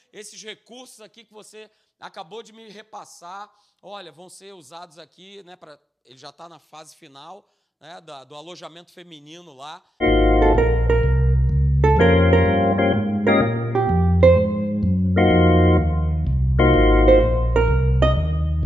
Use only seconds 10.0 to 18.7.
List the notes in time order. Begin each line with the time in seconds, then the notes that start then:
Already playing: A#3 D#4 F4 F#4 C5
10.06 G#1
10.42 A4
10.55 A#1 A#4
10.90 A#4
11.03 C2
11.49 C#2
11.84 A4
11.97 F2 A#3 C#4 F4 G4 C5
12.01 A#4
12.33 A#4
12.46 G2
12.78 A#3 C#4 F4 G4 C5
12.94 G#2
13.27 A#3 C#4 F4 G4 A#4 D#5
13.40 A#2
13.75 G4
13.89 F2
14.23 C5
14.36 G#2
14.83 F#2
15.16 A#3 D#4 F4 F#4 C5
15.31 F2
15.78 D#2
16.27 C2
16.59 A#3 D#4 F4 F#4 C5
16.74 G#1
17.08 C5
17.21 A#1
17.56 A#4
17.68 C2
18.02 D#5
18.16 D#2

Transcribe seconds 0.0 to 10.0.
esses recursos aqui que você acabou de me repassar, olha, vão ser usados aqui, né? Pra, ele já está na fase final né, do alojamento feminino lá.